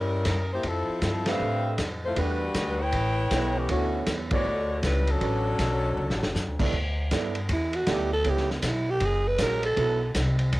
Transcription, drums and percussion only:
0.25 kick, snare, hi-hat pedal, ride
0.63 kick, ride
1.02 kick, snare, hi-hat pedal, ride
1.26 snare, ride
1.78 kick, snare, hi-hat pedal, ride
2.16 kick, ride
2.55 kick, snare, hi-hat pedal, ride
2.92 kick, ride
3.31 kick, snare, hi-hat pedal, ride
3.69 kick, ride
4.06 kick, snare, hi-hat pedal, ride
4.31 kick, ride
4.83 kick, snare, hi-hat pedal, ride
5.07 ride
5.21 kick, ride
5.59 kick, snare, hi-hat pedal, ride
6.10 snare
6.23 snare
6.35 snare, hi-hat pedal
6.59 kick, crash
6.73 kick
7.11 kick, snare, hi-hat pedal, ride
7.35 ride
7.49 kick, ride
7.73 ride
7.87 kick, snare, hi-hat pedal, ride
8.24 kick, ride
8.37 snare
8.51 snare
8.62 kick, snare, hi-hat pedal, ride
9.00 kick, ride
9.38 kick, snare, hi-hat pedal, ride
9.63 ride
9.77 kick, ride
10.15 kick, snare, hi-hat pedal, ride
10.39 ride
10.53 kick, ride

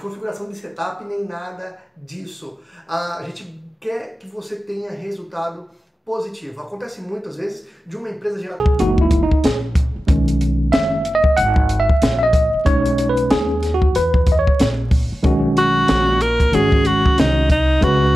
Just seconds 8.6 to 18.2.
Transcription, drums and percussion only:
8.66 kick
8.79 closed hi-hat
8.98 kick
9.11 kick, closed hi-hat
9.31 kick
9.44 snare, closed hi-hat
9.75 kick, closed hi-hat
10.08 kick, closed hi-hat
10.28 closed hi-hat
10.41 closed hi-hat
10.73 snare, closed hi-hat
11.05 closed hi-hat
11.24 kick
11.37 closed hi-hat
11.56 kick
11.69 closed hi-hat
11.89 kick
12.02 snare, closed hi-hat
12.33 kick, closed hi-hat
12.66 kick, closed hi-hat
12.86 closed hi-hat
12.98 closed hi-hat
13.17 closed hi-hat
13.30 snare, closed hi-hat
13.63 snare, closed hi-hat
13.82 kick
13.95 closed hi-hat
14.14 kick
14.27 kick, closed hi-hat
14.47 kick
14.59 snare, closed hi-hat
14.91 kick, open hi-hat
15.24 kick, closed hi-hat
15.57 closed hi-hat
15.88 snare, closed hi-hat
16.21 closed hi-hat
16.40 kick, closed hi-hat
16.53 closed hi-hat
16.72 kick
16.85 closed hi-hat
17.06 kick
17.18 snare, closed hi-hat
17.50 kick, closed hi-hat
17.82 kick, closed hi-hat

